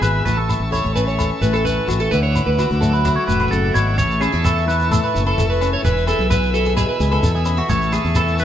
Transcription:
Already playing: nylon-string guitar B2 E3 B3 E4, transistor combo organ E5 G#5 B5
0.01 fingered electric bass G#1, nylon-string guitar G#4, clean electric guitar B4, cajon slap, low agogo, shekere
0.25 fingered electric bass A1, nylon-string guitar A2, clean electric guitar B4, transistor combo organ A5 C#6, cajon bass, shekere
0.37 clean electric guitar A4
0.49 nylon-string guitar E4, cajon slap, low agogo, shekere
0.60 fingered electric bass A1
0.71 nylon-string guitar A4, clean electric guitar C#5, cajon bass, cajon slap, low agogo, shekere
0.84 fingered electric bass A1, cajon bass
0.95 nylon-string guitar E3 C#4, clean electric guitar B4, shekere
1.07 clean electric guitar C#5, shekere
1.19 nylon-string guitar A4, cajon bass, cajon slap, low agogo, shekere
1.41 fingered electric bass A1, nylon-string guitar A2, clean electric guitar B4, shekere
1.53 clean electric guitar A4, cajon slap, low agogo, shekere
1.65 nylon-string guitar E4, clean electric guitar B4, cajon bass, shekere
1.87 fingered electric bass A1, nylon-string guitar F#4, cajon slap, low agogo, shekere
2.00 nylon-string guitar A4, clean electric guitar A4
2.11 fingered electric bass D2, nylon-string guitar D3, clean electric guitar B4, transistor combo organ E5 F#5 D6, cajon bass, shekere
2.23 clean electric guitar C#5
2.35 nylon-string guitar E4, cajon slap, low agogo, shekere
2.46 fingered electric bass D2, clean electric guitar B4
2.58 nylon-string guitar F#4, cajon bass, cajon slap, low agogo, shekere
2.71 fingered electric bass D2, cajon bass
2.81 nylon-string guitar F#3 A3, clean electric guitar A4, shekere
2.93 clean electric guitar B4, shekere
3.05 nylon-string guitar F#4, cajon bass, cajon slap, low agogo, shekere
3.16 clean electric guitar C#5
3.27 fingered electric bass E1, nylon-string guitar A2, clean electric guitar B4, cajon slap, shekere
3.40 cajon slap, low agogo
3.50 fingered electric bass F#1, nylon-string guitar C#3, clean electric guitar A4, shekere
3.73 fingered electric bass G#1, nylon-string guitar B2, clean electric guitar C#5, cajon slap, low agogo, shekere
3.96 fingered electric bass A1, nylon-string guitar A2, clean electric guitar C#5, transistor combo organ E5 A5 C#6, cajon bass, shekere
4.11 shekere
4.20 nylon-string guitar C#4, clean electric guitar G#4, cajon slap, low agogo, shekere
4.32 fingered electric bass E2, nylon-string guitar E4, shekere
4.43 nylon-string guitar E3, clean electric guitar A4, cajon bass, cajon slap, low agogo, shekere
4.58 shekere
4.67 nylon-string guitar E4, clean electric guitar B4, cajon slap, shekere
4.80 cajon slap, shekere
4.90 nylon-string guitar A2, clean electric guitar A4, cajon bass, cajon slap, low agogo, shekere
5.04 clean electric guitar B4
5.14 fingered electric bass F#1, nylon-string guitar E4, cajon slap, shekere
5.26 clean electric guitar A4, cajon slap, low agogo
5.38 fingered electric bass F1, nylon-string guitar A4, cajon bass, shekere
5.50 clean electric guitar B4, shekere
5.61 nylon-string guitar C#4, cajon slap, low agogo, shekere
5.73 clean electric guitar C#5
5.83 fingered electric bass E1, nylon-string guitar E3, clean electric guitar B4, transistor combo organ G#5 B5, cajon bass, shekere
5.97 shekere
6.07 nylon-string guitar G#4, clean electric guitar A4, cajon slap, low agogo, shekere
6.19 fingered electric bass B1, shekere
6.30 nylon-string guitar B3, clean electric guitar B4, cajon bass, cajon slap, low agogo, shekere
6.43 shekere
6.54 nylon-string guitar F#4, clean electric guitar A4, cajon slap, shekere
6.65 nylon-string guitar G#4, cajon slap
6.76 nylon-string guitar B2, clean electric guitar G#4, cajon bass, cajon slap, low agogo, shekere
6.89 clean electric guitar B4
7.00 fingered electric bass C#2, nylon-string guitar G#4, cajon slap, shekere
7.12 clean electric guitar A4, cajon slap, low agogo
7.23 fingered electric bass E2, nylon-string guitar A4, cajon bass, shekere
7.35 clean electric guitar G#4, shekere
7.45 nylon-string guitar C#4, cajon slap, low agogo, shekere
7.57 nylon-string guitar E4, clean electric guitar F#4
7.68 fingered electric bass A1, nylon-string guitar A2, clean electric guitar C#5, transistor combo organ E5 A5 C#6, cajon bass, shekere
7.82 shekere
7.92 nylon-string guitar E4, clean electric guitar G#4, cajon slap, low agogo, shekere
8.05 fingered electric bass E2, shekere
8.15 nylon-string guitar E3, clean electric guitar A4, cajon bass, cajon slap, low agogo, shekere
8.28 shekere
8.39 nylon-string guitar E4, clean electric guitar B4, shekere

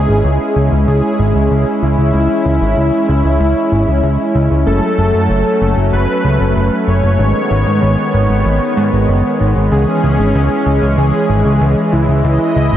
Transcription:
Already playing: analog synth pad G#3 C#4 E4, supersaw synth G#4
0.09 analog synth bass G#1
0.24 analog synth bass C#2
0.56 analog synth bass C#2
0.72 analog synth bass C#2
0.87 analog synth bass C#2, supersaw synth G#4
1.19 analog synth bass G#1
1.35 analog synth bass C#2
1.51 analog synth bass C#2
1.82 analog synth bass C#2, supersaw synth E4
1.98 analog synth bass C#2
2.14 analog synth bass C#2
2.45 analog synth bass C#2
2.61 analog synth bass G#1
2.77 analog synth bass C#2
3.08 analog synth bass C#2
3.24 analog synth bass C#2
3.40 analog synth bass C#2
3.72 analog synth bass G#1
3.87 analog synth bass C#2
4.03 analog synth bass C#2
4.35 analog synth bass C#2
4.51 analog synth bass C#2
4.66 analog synth bass F#1, analog synth pad F#3 A3, supersaw synth A4
4.98 analog synth bass F#1
5.14 analog synth bass F#2
5.30 analog synth bass F#1
5.61 analog synth bass F#1
5.77 analog synth bass F#1
5.93 analog synth bass F#1, supersaw synth B4
6.24 analog synth bass C#2
6.40 analog synth bass F#1
6.56 analog synth bass F#1
6.87 analog synth bass F#1, supersaw synth C#5
7.03 analog synth bass F#1
7.19 analog synth bass G#1, analog synth pad D#3 G#3 B3
7.51 analog synth bass G#1
7.66 analog synth bass G#2
7.82 analog synth bass G#1
8.14 analog synth bass G#1
8.30 analog synth bass G#1
8.45 analog synth bass G#1
8.77 analog synth bass G#2
8.93 analog synth bass G#1
9.08 analog synth bass F#1
9.40 analog synth bass G#1
9.56 analog synth bass G#1
9.72 analog synth bass C#2, analog synth pad E3 C#4, supersaw synth G#4
10.03 analog synth bass C#2
10.19 analog synth bass G#1
10.35 analog synth bass C#2
10.66 analog synth bass C#2
10.82 analog synth bass C#2
10.97 analog synth bass C#2, supersaw synth G#4
11.29 analog synth bass G#1
11.45 analog synth bass C#2
11.61 analog synth bass C#2
11.92 analog synth bass C#2, supersaw synth E4
12.08 analog synth bass C#2
12.24 analog synth bass C#2, analog synth pad D#5
12.56 analog synth bass C#2
12.72 analog synth bass G#1

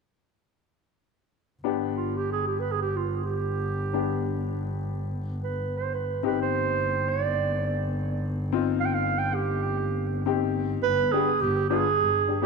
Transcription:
1.63 double bass G1, upright piano B3 D4 G4
1.96 clarinet F4
2.17 clarinet G4
2.32 clarinet G#4
2.48 clarinet G4
2.60 clarinet B4
2.72 clarinet G#4
2.82 clarinet G4
2.96 clarinet F4
3.24 clarinet G4
3.93 upright piano B3 D4 G4
5.43 clarinet B4
5.77 clarinet C5
5.94 clarinet B4
6.23 double bass G1, upright piano C4 D#4 G4, clarinet B4
6.41 clarinet C5
7.09 clarinet D5
8.52 upright piano C4 D#4 F4
8.80 clarinet F5
8.85 clarinet G5
8.94 clarinet F5
9.18 clarinet G5
9.35 clarinet G4
10.26 upright piano C4 D#4 G4
10.83 double bass G1, clarinet B4
11.12 upright piano B3 D4 G4, clarinet G#4
11.41 double bass G1, clarinet G4
11.69 upright piano B3 D4 F4, clarinet G#4
11.99 double bass G2
12.28 upright piano D4 G4
12.42 upright piano B3 D4 G4, clarinet G4

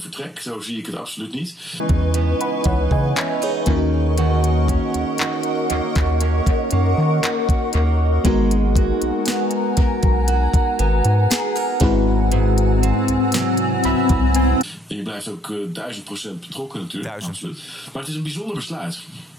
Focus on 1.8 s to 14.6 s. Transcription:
Already playing: steel-string acoustic guitar C#3 E3 B3 D#4, fm electric piano G#3 C#4 D#4 E4 B4, ambient pad B4 D#5 G#5 C#6
1.89 analog synth bass E2, kick, closed hi-hat
2.14 steel-string acoustic guitar B3, closed hi-hat
2.41 fm electric piano F#5 B5, closed hi-hat
2.64 analog synth bass C#2, steel-string acoustic guitar E3, fm electric piano C#5 F#5, kick, closed hi-hat
2.91 analog synth bass C#3, fm electric piano D#5 G#5, kick
3.16 steel-string acoustic guitar C#4, fm electric piano B4 E5, clap, closed hi-hat
3.42 steel-string acoustic guitar D#4, fm electric piano G#4 C#5, closed hi-hat
3.66 analog synth bass D#2, steel-string acoustic guitar D#3, fm electric piano A#3 C#4 D#4 F4, ambient pad A#4 F#5, kick, closed hi-hat
3.70 fm electric piano A#4
3.76 fm electric piano F#4
4.18 steel-string acoustic guitar D#3 F#4, closed hi-hat
4.44 closed hi-hat
4.68 steel-string acoustic guitar C#4, kick, closed hi-hat
4.94 analog synth bass D#2, closed hi-hat
5.18 steel-string acoustic guitar F#4, clap, closed hi-hat
5.43 closed hi-hat
5.70 analog synth bass D#2, steel-string acoustic guitar A#3, closed hi-hat
5.95 analog synth bass D#2, kick, clap, closed hi-hat
6.20 steel-string acoustic guitar C#4, closed hi-hat
6.46 kick, closed hi-hat
6.71 analog synth bass F#2, steel-string acoustic guitar A#3, closed hi-hat
6.98 analog synth bass D#3
7.23 steel-string acoustic guitar F#4, clap, closed hi-hat
7.49 kick, closed hi-hat
7.73 analog synth bass D#2, steel-string acoustic guitar A#3, closed hi-hat
8.24 analog synth bass G#1, fm electric piano G#3 B3 D#4 F#4 A#4, steel-string acoustic guitar G#3, ambient pad F#5 G#5 A#5, kick, closed hi-hat
8.51 closed hi-hat
8.76 steel-string acoustic guitar F#4, kick, closed hi-hat
9.02 analog synth bass B1, closed hi-hat
9.26 steel-string acoustic guitar B3, snare, closed hi-hat
9.51 closed hi-hat
9.77 analog synth bass B1, steel-string acoustic guitar A#4, kick, closed hi-hat
10.03 analog synth bass B1, kick, closed hi-hat
10.28 steel-string acoustic guitar F#4, closed hi-hat
10.54 kick, closed hi-hat
10.79 analog synth bass G#1, steel-string acoustic guitar B3, closed hi-hat
11.04 analog synth bass G#2, closed hi-hat
11.30 steel-string acoustic guitar G#4, snare, closed hi-hat
11.56 steel-string acoustic guitar A#4, closed hi-hat
11.80 analog synth bass G#1, steel-string acoustic guitar G#2, fm electric piano G#3 C4 E4 F#4, ambient pad C4 G#5 E6, kick, closed hi-hat
11.84 fm electric piano B4
12.32 steel-string acoustic guitar G#2, closed hi-hat
12.58 closed hi-hat
12.83 steel-string acoustic guitar C4, closed hi-hat
13.08 analog synth bass C2, closed hi-hat
13.32 steel-string acoustic guitar F#3, snare, closed hi-hat
13.57 closed hi-hat
13.84 analog synth bass C2, steel-string acoustic guitar E4, fm electric piano B5, closed hi-hat
14.09 analog synth bass C2, kick, closed hi-hat
14.34 steel-string acoustic guitar C4, fm electric piano G#5, closed hi-hat

